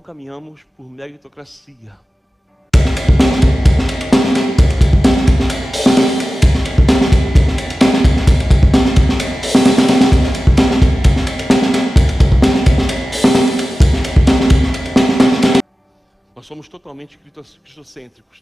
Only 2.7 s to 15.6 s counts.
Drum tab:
RD |x-x-x-x-x-xxx-x-|xxx-x-x-x---xxx-|x-x-x-x-x-xxx-x-|xxx-x-x-x---xxxx|
HH |----------------|----------o-----|----------------|----------o-----|
SD |-o--oo---o--ooo-|----oo-o---oo---|-o--oo---o--oo-o|----oo-o---ooooo|
BD |o--o--o-o-------|o-oo--o---------|o--o--o-o-----o-|o-oo--o---------|

RD |x-x-x-x-x-xxx-x-|xxx-x-x-x---xxx-|x-x-x-x-xxx-x-xx|
HH |----------------|----------o-----|----------------|
SD |-o--oo---o--ooo-|----oo-o---oo---|-o--oo-o--oooooo|
BD |o--o--o-o-------|o-oo--o---------|o--o--o---------|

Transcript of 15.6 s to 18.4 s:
Nós somos totalmente cristocêntricos,